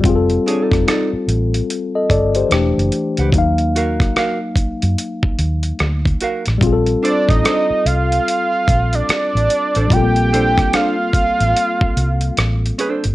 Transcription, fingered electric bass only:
X:1
M:4/4
L:1/16
Q:"Swing 16ths" 1/4=73
K:Bb
V:1 name="Fingered electric bass" clef=bass
F,,,2 z F,,, z2 A,,,2 z2 G,,,2 =E,,, ^F,,, z _D,, | E,,4 z3 _G,, z2 E,,2 D,,2 z A,,, | B,,,2 z A,,, z2 C,,2 z2 B,,,2 z A,,, z A,,, | B,,,4 z3 A,,, z2 C,,2 A,,,2 z G,,, |]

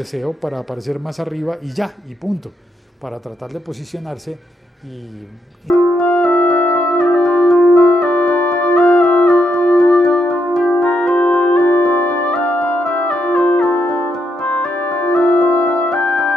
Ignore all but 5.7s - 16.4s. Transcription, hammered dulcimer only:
X:1
M:7/8
L:1/8
Q:1/4=118
K:Dm
V:1 name="Hammered dulcimer"
F F D D F G F | F F D D F G F | F F D D F G F | G F D C D D E |
G F D C D D E | G F D C D D E |]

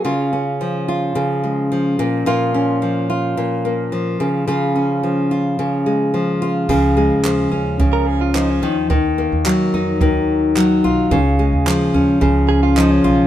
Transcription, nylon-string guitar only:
X:1
M:4/4
L:1/8
Q:1/4=109
K:C#mix
V:1 name="Nylon-string guitar" clef=bass
[C,E] C E, E C, G, E, A,, | [A,,E] C E, E A,, A, E, C, | [C,E] C E, E C, G, E, E | C, G, E, C C,2 E, D, |
D, A, F, D D,2 F, E | C, G, E, C C,2 E, E |]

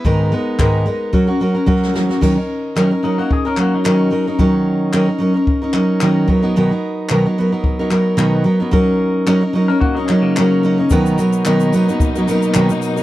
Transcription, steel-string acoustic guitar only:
X:1
M:4/4
L:1/16
Q:"Swing 16ths" 1/4=110
K:B
V:1 name="Steel-string acoustic guitar"
[G,,D,G,B,DA]2 [G,B,DA]2 [G,,D,G,B,DA]2 [G,B,DA]2 [F,CFA] [CFA] [F,CFA] [CFA] [F,CFA]2 [F,CFA] [CFA] | [D,F,CDA] [CDA]3 [D,F,CDA] [CDA] [F,CDA] [CDA]2 [CDA] [F,CDA]2 [D,F,CDA]2 [F,CDA] [CDA] | [D,F,CDA]4 [D,F,CDA] [CDA] [F,CDA] [CDA]2 [CDA] [F,CDA]2 [D,F,CDA]2 [F,B,DA] [F,B,DA] | [B,,D,F,B,DA] [F,B,DA]3 [B,,D,F,B,DA] [F,B,DA] [F,B,DA] [F,B,DA]2 [F,B,DA] [F,B,DA]2 [B,,D,F,B,DA]2 [F,B,DA] [F,B,DA] |
[F,CDA]4 [F,CDA] [CDA] [F,CDA] [CDA]2 [CDA] [F,CDA]2 [F,CDA]2 [F,CDA] [CDA] | [B,,D,F,B,DA]2 [F,B,DA]2 [B,,D,F,B,DA]2 [F,B,DA] [F,B,DA]2 [F,B,DA] [F,B,DA]2 [B,,D,F,B,DA] [F,B,DA]2 [B,DA] |]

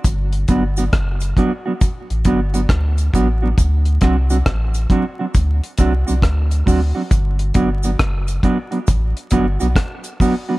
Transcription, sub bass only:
X:1
M:4/4
L:1/16
Q:"Swing 16ths" 1/4=68
K:G
V:1 name="Sub bass" clef=bass
G,,,2 G,,,2 F,,,2 z3 A,,, G,,,2 D,,2 A,,,2 | D,,2 C,,2 A,,,2 z2 D,, z C,, C,, D,,2 D,, z | G,,,2 G,,,2 F,,,2 z2 A,,, z G,,, B,,, z4 |]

